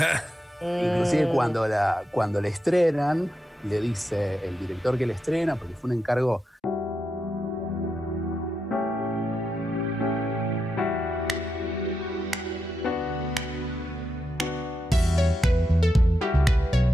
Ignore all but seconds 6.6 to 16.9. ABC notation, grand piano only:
X:1
M:4/4
L:1/16
Q:1/4=116
K:Edor
V:1 name="Grand piano"
[G,EF]16 | [A,CG]8- [A,CG]2 [A,CG]6 | [G,EF]16 | [B,DF]12 [B,DF]4 |
[G,EF]6 z4 [G,EF]4- [G,EF] z |]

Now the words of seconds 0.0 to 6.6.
Inclusive Mm. cuando la, cuando le estrenan, le dice el director que le estrena, porque fue un encargo